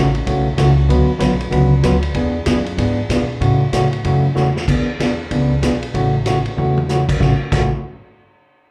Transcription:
0.00 0.26 A1 medium
0.15 ride soft
0.26 0.57 B1 medium
0.26 0.47 C#3 medium
0.26 0.47 E3 medium
0.26 0.47 A3 medium
0.26 0.47 C#4 medium
0.26 0.47 F#4 medium
0.26 kick soft
0.26 ride medium
0.57 0.89 C#2 medium
0.57 0.69 C#3 medium
0.57 0.69 E3 medium
0.57 0.69 A3 medium
0.57 0.69 C#4 medium
0.57 0.69 F#4 medium
0.57 kick soft
0.57 snare medium
0.57 hi-hat pedal medium
0.57 ride medium
0.88 1.08 D2 medium
0.88 1.09 D3 medium
0.88 1.10 F#3 medium
0.88 1.10 B3 medium
0.88 1.10 F#4 medium
0.88 1.10 B4 medium
0.88 kick soft
0.88 ride medium
1.09 muted upright bass stroke soft
1.19 1.51 B1 medium
1.19 1.31 D3 medium
1.19 1.31 F#3 medium
1.19 1.31 B3 medium
1.19 1.31 F#4 medium
1.19 1.31 B4 medium
1.19 kick soft
1.19 snare medium
1.19 hi-hat pedal medium
1.19 ride medium
1.41 ride soft
1.50 1.83 C#2 loud
1.50 1.72 D3 medium
1.50 1.72 F#3 medium
1.50 1.72 B3 medium
1.50 1.72 F#4 medium
1.50 1.72 B4 medium
1.50 kick soft
1.50 ride medium
1.83 2.14 D2 medium
1.83 1.95 D3 medium
1.83 1.95 F#3 medium
1.83 1.95 B3 medium
1.83 1.95 F#4 medium
1.83 1.95 B4 medium
1.83 kick soft
1.83 snare medium
1.83 hi-hat pedal medium
1.83 ride medium
2.03 ride medium
2.14 2.46 E2 medium
2.14 2.35 E3 medium
2.14 2.36 B3 medium
2.14 2.36 D4 medium
2.14 2.36 G#4 medium
2.14 kick soft
2.14 ride medium
2.46 2.77 F#2 medium
2.46 2.58 E3 medium
2.46 2.58 B3 medium
2.46 2.58 D4 medium
2.46 2.58 G#4 medium
2.46 kick soft
2.46 snare medium
2.46 hi-hat pedal medium
2.46 ride medium
2.66 ride soft
2.77 3.09 G#2 medium
2.77 2.98 E3 medium
2.77 2.99 B3 medium
2.77 2.99 D4 medium
2.77 2.99 G#4 medium
2.77 kick soft
2.77 ride medium
3.09 3.40 B2 medium
3.09 3.21 E3 medium
3.09 3.22 B3 medium
3.09 3.22 D4 medium
3.09 3.22 G#4 medium
3.09 kick soft
3.09 snare medium
3.09 hi-hat pedal medium
3.09 ride medium
3.40 3.72 A2 medium
3.40 3.61 C#3 medium
3.40 3.62 E3 medium
3.40 3.62 A3 medium
3.40 3.62 C#4 medium
3.40 3.62 F#4 medium
3.40 kick soft
3.40 ride medium
3.73 4.03 A2 medium
3.73 3.84 C#3 medium
3.73 3.84 E3 medium
3.73 3.84 A3 medium
3.73 3.84 C#4 medium
3.73 3.84 F#4 medium
3.73 kick soft
3.73 snare medium
3.73 hi-hat pedal medium
3.73 ride medium
3.93 ride soft
4.04 4.35 F#2 medium
4.04 4.25 C#3 medium
4.04 4.25 E3 medium
4.04 4.25 A3 medium
4.04 4.26 C#4 medium
4.04 4.26 F#4 medium
4.04 kick soft
4.04 ride medium
4.35 4.67 E2 medium
4.35 4.47 C#3 medium
4.35 4.47 E3 medium
4.35 4.47 A3 medium
4.35 4.47 C#4 medium
4.35 4.47 F#4 medium
4.35 snare soft
4.35 hi-hat pedal medium
4.56 snare medium
4.68 5.18 E2 medium
4.68 4.88 E3 medium
4.68 4.88 B3 medium
4.68 4.89 D4 medium
4.68 4.89 G#4 medium
4.68 kick medium
4.68 crash medium
5.00 5.11 E3 medium
5.00 5.11 B3 medium
5.00 5.11 D4 medium
5.00 5.11 G#4 medium
5.00 kick soft
5.00 snare medium
5.00 hi-hat pedal medium
5.00 ride medium
5.31 5.58 C#2 medium
5.31 5.51 E3 medium
5.31 5.52 B3 medium
5.31 5.52 D4 medium
5.31 5.52 G#4 medium
5.31 kick soft
5.31 ride medium
5.63 5.89 B1 medium
5.63 5.74 E3 medium
5.63 5.74 B3 medium
5.63 5.74 D4 medium
5.63 5.74 G#4 medium
5.63 kick soft
5.63 snare medium
5.63 hi-hat pedal medium
5.63 ride medium
5.83 ride soft
5.94 6.45 A1 medium
5.94 6.15 C#3 medium
5.94 6.15 E3 medium
5.94 6.15 A3 medium
5.94 6.15 C#4 medium
5.94 6.15 F#4 medium
5.94 kick soft
5.94 ride medium
6.26 6.37 C#3 medium
6.26 6.37 E3 medium
6.26 6.37 A3 medium
6.26 6.37 C#4 medium
6.26 6.37 F#4 medium
6.26 kick soft
6.26 snare medium
6.26 hi-hat pedal medium
6.26 ride medium
6.46 ride soft
6.57 7.08 E2 medium
6.57 6.78 C#3 medium
6.57 6.78 E3 medium
6.57 6.78 A3 medium
6.57 6.78 C#4 medium
6.57 6.78 F#4 medium
6.57 high tom soft
6.78 high tom medium
6.89 7.00 C#3 medium
6.89 7.00 E3 medium
6.89 7.00 A3 medium
6.89 7.00 C#4 medium
6.89 7.00 F#4 medium
6.89 snare medium
6.89 hi-hat pedal medium
7.09 kick medium
7.09 crash medium
7.19 7.31 A1 medium
7.19 7.32 A2 medium
7.19 7.32 C#3 medium
7.19 7.32 E3 medium
7.19 7.32 A3 medium
7.19 7.32 C#4 medium
7.19 7.32 F#4 medium
7.19 kick medium
7.19 snare medium
7.52 7.70 A1 medium
7.52 7.67 A2 medium
7.52 7.67 C#3 medium
7.52 7.68 E3 medium
7.52 7.68 A3 medium
7.52 7.68 C#4 medium
7.52 7.68 F#4 medium
7.52 kick medium
7.52 snare medium
7.52 crash medium

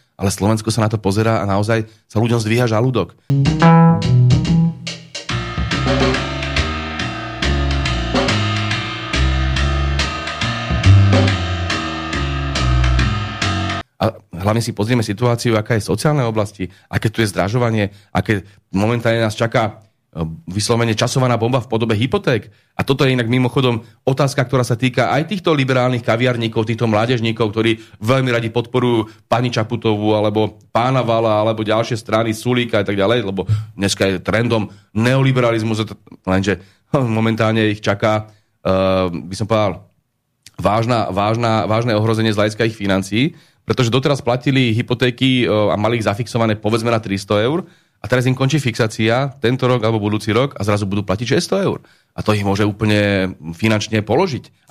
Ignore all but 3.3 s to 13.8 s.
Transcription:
3.30 3.45 C#3 medium
3.45 3.62 D#3 medium
3.45 closed hi-hat soft
3.60 3.88 E3 medium
3.60 closed hi-hat soft
3.89 4.02 G#2 medium
4.02 4.30 B2 medium
4.02 closed hi-hat soft
4.30 4.45 D#3 medium
4.30 closed hi-hat soft
4.45 4.63 E3 medium
4.45 closed hi-hat soft
4.87 closed hi-hat soft
5.15 closed hi-hat soft
5.29 5.56 A#1 medium
5.29 ride medium
5.58 muted upright bass stroke soft
5.58 kick soft
5.71 6.14 C2 medium
5.71 hi-hat pedal medium
5.71 ride medium
5.86 snare soft
6.00 snare soft
6.00 ride soft
6.14 6.56 C#2 medium
6.14 ride medium
6.42 ride soft
6.56 6.98 D#2 medium
6.56 hi-hat pedal medium
6.56 ride medium
6.99 7.42 A#1 medium
6.99 ride soft
7.42 7.84 C#2 medium
7.42 hi-hat pedal soft
7.42 ride medium
7.71 ride soft
7.85 8.27 A#1 medium
7.85 ride medium
8.14 snare soft
8.27 8.69 G#1 medium
8.27 hi-hat pedal medium
8.27 ride medium
8.56 ride soft
8.71 9.12 A#1 medium
8.71 ride medium
9.13 9.55 C2 medium
9.13 hi-hat pedal medium
9.13 ride medium
9.56 9.98 C#2 medium
9.56 ride medium
9.99 10.41 D#2 medium
9.99 hi-hat pedal medium
9.99 ride medium
10.27 ride soft
10.41 10.84 A#2 medium
10.41 ride medium
10.70 kick medium
10.84 11.26 G2 medium
10.84 hi-hat pedal soft
10.84 ride medium
11.12 snare soft
11.12 ride soft
11.27 11.69 F2 medium
11.27 ride medium
11.70 12.12 D#2 medium
11.70 hi-hat pedal medium
11.70 ride medium
12.13 12.55 C#2 medium
12.13 ride medium
12.55 12.98 B1 medium
12.55 hi-hat pedal medium
12.55 ride medium
12.84 ride soft
12.99 13.25 G#1 medium
12.99 ride medium
13.27 muted upright bass stroke soft
13.42 13.81 F#1 medium
13.42 hi-hat pedal medium
13.42 ride medium
13.69 ride soft

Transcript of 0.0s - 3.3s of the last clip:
ale Slovensko sa na to pozerá a naozaj sa ľuďom zdvíha žalúdok.